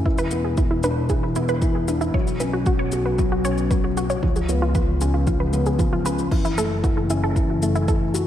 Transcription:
0.05 2.12 E1 medium
0.05 0.31 E3 medium
0.05 0.09 E4 loud
0.05 kick medium
0.18 0.24 B4 loud
0.18 shaker soft
0.31 0.57 B3 medium
0.31 shaker medium
0.45 0.48 G#4 medium
0.57 0.83 E3 medium
0.57 0.61 E4 medium
0.57 kick loud
0.57 shaker soft
0.71 0.74 E4 loud
0.83 1.09 D4 medium
0.83 0.89 B4 medium
0.83 shaker medium
1.09 1.25 E3 medium
1.09 1.13 G#4 medium
1.09 kick medium
1.09 shaker soft
1.23 1.26 E4 medium
1.35 1.51 B3 medium
1.35 1.39 E4 loud
1.35 shaker medium
1.49 1.54 B4 loud
1.49 shaker soft
1.62 1.87 E3 medium
1.62 kick medium
1.62 shaker soft
1.75 1.78 G#4 medium
1.88 2.13 D4 medium
1.88 1.92 E4 medium
1.88 shaker medium
2.01 2.04 E4 medium
2.01 shaker soft
2.14 4.20 B1 medium
2.14 2.29 F#3 medium
2.14 2.20 C#5 medium
2.14 kick medium
2.27 shaker soft
2.40 2.65 C#4 medium
2.40 2.44 B4 medium
2.40 shaker medium
2.53 2.57 F#4 medium
2.66 2.91 F#3 medium
2.66 2.70 F#4 loud
2.66 kick loud
2.66 shaker soft
2.79 2.85 C#5 loud
2.92 3.17 F#4 medium
2.92 shaker medium
3.06 3.09 B4 medium
3.18 3.44 F#3 loud
3.18 3.22 F#4 medium
3.18 kick medium
3.18 shaker soft
3.32 3.35 F#4 medium
3.45 3.60 C#4 medium
3.45 3.50 C#5 loud
3.45 shaker medium
3.58 shaker soft
3.71 3.86 F#3 medium
3.71 3.74 B4 medium
3.71 kick medium
3.71 shaker soft
3.84 3.87 F#4 medium
3.97 4.22 F#4 medium
3.97 4.00 F#4 medium
3.97 shaker medium
4.10 4.15 C#5 medium
4.10 shaker soft
4.23 6.29 C#2 medium
4.23 4.48 F3 medium
4.23 kick medium
4.36 4.39 G#4 medium
4.36 shaker soft
4.49 4.74 B3 medium
4.49 4.52 F4 medium
4.49 shaker medium
4.62 4.65 F4 loud
4.75 5.00 F3 medium
4.75 4.80 B4 loud
4.75 kick loud
4.75 shaker soft
5.01 5.26 C#4 medium
5.01 5.05 G#4 medium
5.01 shaker medium
5.14 5.17 F4 medium
5.27 5.42 F3 medium
5.27 5.31 F4 medium
5.27 kick medium
5.27 shaker soft
5.40 5.46 B4 medium
5.53 5.68 B3 medium
5.53 shaker medium
5.66 5.70 G#4 medium
5.66 shaker soft
5.79 6.04 F3 medium
5.79 5.83 F4 medium
5.79 kick medium
5.79 shaker soft
5.93 5.96 F4 loud
6.05 6.30 C#4 medium
6.05 6.11 B4 loud
6.05 shaker medium
6.19 shaker soft
6.31 8.26 F#1 medium
6.31 6.46 E3 medium
6.31 6.35 E4 medium
6.31 kick loud
6.31 crash medium
6.45 6.48 E4 loud
6.45 shaker soft
6.58 6.82 A3 medium
6.58 6.63 A4 loud
6.58 shaker medium
6.83 7.08 E3 medium
6.83 6.87 F#4 medium
6.83 kick loud
6.83 shaker soft
6.97 7.00 E4 medium
7.10 7.35 C#4 medium
7.10 7.13 E4 medium
7.10 shaker medium
7.24 7.29 A4 loud
7.36 7.61 E3 medium
7.36 kick medium
7.36 shaker soft
7.50 7.53 F#4 medium
7.62 7.77 A3 medium
7.62 7.66 E4 medium
7.62 shaker medium
7.75 7.79 E4 loud
7.75 shaker soft
7.88 8.03 E3 medium
7.88 7.94 A4 loud
7.88 kick loud
7.88 shaker soft
8.14 8.17 F#4 medium
8.14 8.26 F#4 medium
8.14 shaker medium

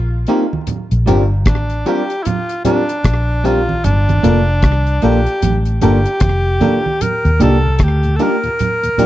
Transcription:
0.00 0.25 A#1 medium
0.27 0.44 A#3 medium
0.27 0.44 C4 medium
0.27 0.44 D#4 medium
0.27 0.44 F4 medium
0.27 0.44 G4 medium
0.27 0.44 A#4 medium
0.27 closed hi-hat medium
0.53 high conga medium
0.67 closed hi-hat medium
0.67 low conga medium
0.91 1.06 A#1 medium
0.91 closed hi-hat soft
1.06 1.46 G1 medium
1.06 1.22 G3 medium
1.06 1.23 C4 medium
1.06 1.23 D4 medium
1.06 1.23 F4 medium
1.06 1.23 G4 loud
1.06 1.23 A#4 medium
1.06 closed hi-hat medium
1.06 low conga medium
1.46 1.83 A1 medium
1.46 1.89 D4 medium
1.46 kick loud
1.46 cross-stick loud
1.46 closed hi-hat medium
1.46 high conga soft
1.70 closed hi-hat medium
1.86 2.02 G3 medium
1.86 2.02 C4 medium
1.86 2.02 D4 medium
1.86 2.02 F4 medium
1.86 2.02 G4 medium
1.86 2.24 G4 medium
1.86 2.02 A#4 medium
1.86 closed hi-hat medium
2.10 2.16 F4 soft
2.10 2.16 G4 soft
2.10 closed hi-hat medium
2.22 2.28 E4 medium
2.22 closed hi-hat medium
2.27 2.65 F4 medium
2.27 low conga medium
2.49 closed hi-hat soft
2.65 2.81 G3 medium
2.65 2.81 C4 medium
2.65 2.81 D4 medium
2.65 3.48 D4 medium
2.65 2.81 D4 medium
2.65 2.81 F4 medium
2.65 2.82 F4 medium
2.65 2.81 G4 medium
2.65 2.82 A#4 medium
2.65 closed hi-hat medium
2.65 low conga medium
2.89 muted clean electric guitar stroke soft
2.89 closed hi-hat soft
3.04 3.80 A#1 medium
3.04 kick loud
3.04 cross-stick loud
3.04 closed hi-hat medium
3.44 3.60 G3 medium
3.44 3.60 C4 medium
3.44 3.60 D4 medium
3.44 3.60 F4 medium
3.44 3.61 F4 medium
3.44 3.86 F4 medium
3.44 3.60 G4 medium
3.44 3.61 A#4 medium
3.44 closed hi-hat medium
3.69 high conga medium
3.84 4.21 G1 loud
3.84 5.05 D4 medium
3.84 closed hi-hat medium
3.84 low conga medium
4.09 closed hi-hat soft
4.09 high conga medium
4.23 4.61 F1 medium
4.23 4.39 A#3 medium
4.23 4.39 D4 medium
4.23 4.40 F4 medium
4.23 4.39 A4 loud
4.23 4.40 A#4 medium
4.23 closed hi-hat medium
4.23 low conga medium
4.62 5.00 C2 medium
4.62 kick loud
4.62 cross-stick loud
4.62 closed hi-hat medium
4.62 high conga soft
4.87 closed hi-hat soft
5.02 5.25 A#1 medium
5.02 5.18 A#3 medium
5.02 5.19 A#3 medium
5.02 5.19 D4 medium
5.02 5.19 F4 medium
5.02 5.58 G4 medium
5.02 5.19 A4 medium
5.02 5.19 A#4 medium
5.02 closed hi-hat medium
5.26 5.33 F4 soft
5.26 5.33 A4 soft
5.26 closed hi-hat medium
5.42 5.80 A1 medium
5.42 closed hi-hat medium
5.42 low conga medium
5.65 closed hi-hat soft
5.81 6.05 G1 medium
5.81 5.98 A#3 medium
5.81 5.98 D4 medium
5.81 5.98 F4 medium
5.81 7.03 G4 loud
5.81 5.98 A4 medium
5.81 5.98 A#4 medium
5.81 closed hi-hat medium
5.81 low conga medium
6.05 muted clean electric guitar stroke soft
6.05 closed hi-hat soft
6.20 6.58 F1 medium
6.20 kick loud
6.20 cross-stick loud
6.20 closed hi-hat medium
6.20 high conga medium
6.60 6.77 A#3 medium
6.60 6.77 D4 medium
6.60 6.77 F4 medium
6.60 6.77 A4 medium
6.60 6.78 A#4 medium
6.60 closed hi-hat medium
6.60 high conga medium
6.60 low conga medium
6.86 high conga soft
7.01 7.44 A#4 loud
7.01 closed hi-hat medium
7.01 low conga medium
7.25 7.31 D#2 medium
7.25 7.39 D#2 medium
7.25 7.31 A#2 medium
7.25 closed hi-hat soft
7.40 7.78 C2 medium
7.40 7.50 G3 medium
7.40 7.56 A#3 medium
7.40 7.50 D4 medium
7.40 7.56 D4 medium
7.40 7.50 D#4 medium
7.40 7.56 F4 medium
7.40 7.56 G4 loud
7.40 7.56 G4 medium
7.40 7.76 A4 medium
7.40 7.57 A#4 medium
7.40 closed hi-hat medium
7.40 low conga medium
7.64 7.71 D#2 medium
7.64 7.71 A#2 medium
7.76 8.17 D2 medium
7.76 7.84 A4 medium
7.76 kick loud
7.76 cross-stick medium
7.76 closed hi-hat medium
7.76 high conga soft
7.83 8.18 G4 medium
8.03 8.10 D#2 medium
8.03 8.10 A#2 medium
8.03 closed hi-hat medium
8.16 8.29 G3 medium
8.16 8.35 A#3 medium
8.16 8.36 A#3 medium
8.16 8.35 D4 medium
8.16 8.30 D4 medium
8.16 8.29 D#4 medium
8.16 8.35 G4 medium
8.16 8.24 A4 medium
8.16 closed hi-hat medium
8.20 8.36 D4 medium
8.20 8.36 F4 medium
8.20 8.36 G4 medium
8.20 8.36 A#4 medium
8.20 9.06 A#4 loud
8.43 8.50 D#2 medium
8.43 8.50 A#2 medium
8.43 8.50 F4 soft
8.43 8.50 G4 soft
8.43 closed hi-hat medium
8.59 closed hi-hat medium
8.59 low conga medium
8.83 8.90 D#2 medium
8.83 8.90 A#2 medium
8.83 closed hi-hat soft
8.98 9.06 G3 medium
8.98 9.06 A#3 medium
8.98 9.06 D4 medium
8.98 9.06 D#4 medium
8.98 9.06 F4 medium
8.98 9.06 G4 medium
8.98 9.06 A#4 medium
8.98 closed hi-hat medium
8.98 low conga medium

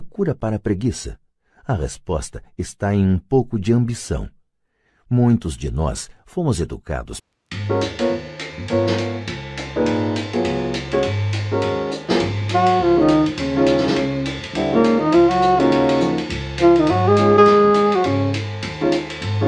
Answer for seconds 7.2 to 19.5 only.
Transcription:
7.51 7.79 G#1 medium
7.51 ride soft
7.69 7.80 G#3 soft
7.69 7.80 C#4 soft
7.69 7.80 F#4 soft
7.69 7.80 A#4 medium
7.80 8.08 D#2 medium
7.80 hi-hat pedal soft
7.80 ride soft
7.99 8.09 B3 soft
7.99 8.09 F4 soft
7.99 8.10 A#4 soft
7.99 8.10 C#5 soft
7.99 ride soft
8.10 8.54 D#2 medium
8.39 hi-hat pedal soft
8.39 ride soft
8.58 8.68 G1 medium
8.68 9.25 G#1 medium
8.68 9.13 B3 soft
8.68 9.13 F4 soft
8.68 9.13 A#4 soft
8.68 9.13 C#5 soft
8.68 ride soft
8.86 snare soft
8.98 hi-hat pedal soft
8.98 ride soft
9.27 9.83 C#2 medium
9.27 ride soft
9.57 hi-hat pedal soft
9.57 ride soft
9.76 10.14 A#2 medium
9.76 10.14 D#4 soft
9.76 10.14 G#4 soft
9.76 10.14 B4 medium
9.86 10.42 G#1 medium
9.86 ride soft
10.16 hi-hat pedal soft
10.16 ride soft
10.33 10.72 F#3 soft
10.33 10.72 B3 soft
10.33 10.72 F4 soft
10.33 10.72 G#4 medium
10.33 ride soft
10.44 11.00 C#2 medium
10.44 ride soft
10.74 hi-hat pedal soft
10.74 ride soft
10.91 11.03 G#3 medium
10.91 11.02 C#4 soft
10.91 11.03 F#4 soft
10.91 11.03 C#5 medium
10.91 ride soft
11.03 11.59 G#1 medium
11.03 ride soft
11.33 hi-hat pedal soft
11.33 ride soft
11.51 11.89 G#3 soft
11.51 11.89 C#4 soft
11.51 11.90 F#4 soft
11.51 11.90 A#4 medium
11.62 12.18 D#2 medium
11.62 ride soft
11.91 hi-hat pedal soft
12.09 12.20 F#3 soft
12.09 12.20 B3 soft
12.09 12.20 F4 soft
12.09 12.20 G#4 medium
12.09 snare soft
12.20 12.76 G#1 medium
12.20 kick medium
12.20 ride medium
12.49 12.82 F#3 medium
12.49 hi-hat pedal soft
12.49 ride soft
12.54 12.84 F#4 medium
12.66 ride medium
12.79 13.23 C#2 medium
12.79 12.97 F3 medium
12.79 12.98 F4 medium
12.97 13.07 D#3 medium
12.97 13.24 D#3 medium
12.97 13.07 G#3 soft
12.97 13.07 C#4 soft
12.97 13.08 F4 medium
13.01 13.26 D#4 medium
13.08 hi-hat pedal soft
13.08 ride soft
13.26 13.37 A#1 medium
13.26 ride soft
13.37 13.81 D#2 medium
13.37 14.39 C#3 medium
13.37 14.40 C#4 medium
13.37 ride medium
13.55 13.94 D#3 medium
13.55 13.94 G#3 medium
13.55 13.94 C#4 medium
13.55 13.94 F4 medium
13.66 hi-hat pedal soft
13.66 ride soft
13.77 snare soft
13.85 muted upright bass stroke soft
13.85 snare soft
13.96 14.40 C#2 medium
13.96 ride soft
14.25 hi-hat pedal soft
14.25 ride soft
14.43 muted upright bass stroke soft
14.43 ride soft
14.53 15.09 D#2 medium
14.53 14.71 D3 soft
14.53 14.71 G3 soft
14.53 14.71 C4 soft
14.53 14.71 E4 soft
14.53 ride soft
14.71 15.00 A#2 medium
14.71 14.98 D#3 soft
14.71 14.98 G#3 soft
14.71 15.01 A#3 medium
14.71 14.98 C#4 soft
14.71 14.98 F4 medium
14.84 hi-hat pedal soft
14.84 ride soft
14.98 15.11 D#3 medium
14.98 15.15 D#4 medium
15.10 15.68 C#2 medium
15.10 15.29 F3 medium
15.10 15.30 F4 medium
15.10 ride soft
15.27 15.57 F#3 medium
15.27 15.61 F#4 medium
15.27 ride soft
15.42 hi-hat pedal soft
15.56 16.16 C#3 medium
15.56 15.98 A#3 medium
15.56 16.18 C#4 medium
15.56 15.98 D#4 medium
15.56 15.98 F4 medium
15.56 15.98 F#4 medium
15.56 ride soft
15.71 16.27 D#2 medium
15.71 ride soft
15.89 ride medium
16.00 16.16 F3 soft
16.00 16.16 A#3 soft
16.00 16.16 D#4 soft
16.00 16.16 F#4 soft
16.00 hi-hat pedal soft
16.18 ride soft
16.29 16.85 C#2 medium
16.29 ride soft
16.58 16.79 F3 medium
16.58 hi-hat pedal soft
16.58 ride soft
16.63 16.81 F4 medium
16.76 16.90 D#3 medium
16.76 ride soft
16.80 16.91 D#4 medium
16.87 17.43 G#1 medium
16.87 17.09 F#3 medium
16.87 17.09 F#4 medium
16.87 ride soft
17.07 17.36 G#3 medium
17.07 17.36 G#4 medium
17.16 17.33 D#3 soft
17.16 17.33 G#3 soft
17.16 17.33 C#4 soft
17.16 17.33 F4 soft
17.16 hi-hat pedal soft
17.16 ride soft
17.36 17.96 G#3 medium
17.36 17.97 G#4 medium
17.46 17.90 D#2 medium
17.46 snare soft
17.46 ride soft
17.64 kick soft
17.74 hi-hat pedal soft
17.74 ride soft
17.92 18.05 F#3 medium
17.92 18.08 F#4 medium
17.92 muted upright bass stroke soft
17.92 ride soft
18.04 18.60 G#1 medium
18.04 18.33 C#3 medium
18.04 18.34 C#4 medium
18.04 ride soft
18.34 hi-hat pedal soft
18.34 ride soft
18.62 19.18 D#2 medium
18.62 ride soft
18.81 18.91 D#3 medium
18.81 18.91 G#3 soft
18.81 18.91 C#4 soft
18.81 18.91 F4 medium
18.92 hi-hat pedal soft
18.92 ride soft
19.10 ride soft
19.21 19.47 G#1 medium
19.21 ride soft
19.41 19.47 D#3 medium
19.41 19.47 G#3 soft
19.41 19.47 C#4 medium
19.41 19.47 F4 medium

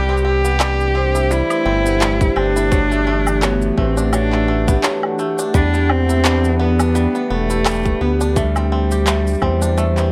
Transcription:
0.00 1.43 C2 medium
0.00 0.58 E3 medium
0.00 10.11 E3 medium
0.00 0.60 G3 medium
0.00 0.23 G4 loud
0.09 0.23 C4 medium
0.09 0.18 G4 medium
0.17 10.11 D4 medium
0.17 shaker soft
0.25 0.44 C4 medium
0.25 1.33 G4 loud
0.35 10.11 A3 medium
0.45 0.94 B3 medium
0.45 0.59 G4 medium
0.45 shaker medium
0.60 1.31 G3 medium
0.60 clap loud
0.60 low woodblock medium
0.60 shaker medium
0.80 shaker soft
0.95 1.49 C4 medium
0.95 1.14 C5 loud
1.13 2.55 E4 medium
1.13 2.72 G4 medium
1.13 shaker medium
1.31 1.85 G3 medium
1.31 2.38 E4 loud
1.31 shaker medium
1.50 1.64 C4 medium
1.50 1.59 B4 medium
1.50 low woodblock medium
1.50 shaker soft
1.66 2.30 G1 loud
1.66 2.35 C4 medium
1.85 2.91 B3 medium
1.85 2.00 G4 medium
1.85 shaker medium
2.01 2.71 G3 medium
2.01 clap medium
2.01 shaker medium
2.21 kick loud
2.21 shaker soft
2.36 3.72 G1 medium
2.36 2.79 C4 medium
2.36 3.45 D4 loud
2.36 2.48 G4 loud
2.36 low woodblock medium
2.56 2.80 E4 medium
2.56 shaker medium
2.72 3.41 F#3 medium
2.72 kick loud
2.72 shaker soft
2.91 3.06 A3 medium
2.91 3.00 G4 medium
2.91 shaker soft
3.07 3.76 A3 medium
3.27 3.42 G4 medium
3.27 8.36 F#5 medium
3.27 low woodblock medium
3.27 shaker medium
3.42 4.12 F#3 medium
3.42 3.81 B3 medium
3.42 clap medium
3.42 shaker medium
3.62 shaker soft
3.77 4.77 A1 medium
3.77 4.32 A3 medium
3.77 4.13 C4 medium
3.77 3.96 B4 loud
3.77 kick medium
3.97 5.38 D4 medium
3.97 shaker medium
4.13 4.82 F#3 medium
4.13 4.80 D4 loud
4.13 low woodblock medium
4.13 shaker medium
4.32 4.47 A3 medium
4.32 4.41 B4 medium
4.32 clap soft
4.48 5.18 A3 medium
4.68 5.74 B3 medium
4.68 4.83 G4 medium
4.68 kick loud
4.68 shaker medium
4.83 5.54 F#3 medium
4.83 clap medium
4.83 shaker medium
5.03 low woodblock medium
5.19 5.62 A3 medium
5.19 5.30 G4 loud
5.19 shaker soft
5.39 6.09 D4 medium
5.39 shaker medium
5.54 7.07 E2 medium
5.54 6.25 G3 loud
5.54 5.92 D4 loud
5.54 kick loud
5.54 shaker medium
5.74 5.89 B3 medium
5.74 5.83 G4 medium
5.74 shaker soft
5.90 6.59 C4 loud
5.90 low woodblock medium
6.09 6.79 E4 medium
6.09 6.24 G4 medium
6.09 shaker medium
6.25 6.95 G3 medium
6.25 clap loud
6.25 shaker medium
6.44 shaker soft
6.59 7.14 B3 medium
6.59 7.26 B3 loud
6.59 6.79 B4 loud
6.79 7.50 D4 medium
6.79 low woodblock medium
6.79 shaker medium
6.95 7.66 G3 medium
6.95 shaker medium
7.15 7.29 B3 medium
7.15 7.24 B4 medium
7.15 shaker soft
7.30 7.95 E1 loud
7.30 8.03 A3 loud
7.30 8.00 B3 medium
7.50 8.20 E4 medium
7.50 7.65 G4 medium
7.50 shaker medium
7.66 8.39 G3 medium
7.66 clap loud
7.66 low woodblock medium
7.66 shaker medium
7.68 shaker soft
7.71 shaker soft
7.73 shaker soft
7.76 shaker soft
7.78 shaker soft
7.81 shaker soft
7.83 shaker soft
7.85 kick loud
7.85 shaker soft
8.01 9.36 D2 medium
8.01 8.44 B3 medium
8.01 8.38 B3 medium
8.01 8.12 G4 loud
8.21 8.59 D4 medium
8.21 shaker medium
8.36 10.11 G3 medium
8.36 9.06 A3 medium
8.36 kick loud
8.36 shaker medium
8.56 8.72 C4 medium
8.56 8.65 G4 medium
8.56 low woodblock medium
8.56 shaker soft
8.68 10.11 G4 medium
8.72 9.42 C4 medium
8.91 10.11 G4 medium
8.91 9.06 G4 medium
8.91 shaker medium
9.07 9.76 A3 medium
9.07 clap loud
9.07 shaker medium
9.27 shaker soft
9.29 shaker soft
9.31 shaker soft
9.33 shaker soft
9.35 shaker soft
9.37 shaker soft
9.38 shaker soft
9.40 10.11 E2 medium
9.40 9.98 C4 medium
9.40 9.61 C5 loud
9.40 kick medium
9.40 low woodblock medium
9.40 shaker soft
9.62 10.11 D4 medium
9.62 shaker medium
9.78 10.11 A3 medium
9.78 shaker medium
9.97 10.11 C4 medium
9.97 10.06 B4 medium
9.97 clap soft
9.97 shaker soft

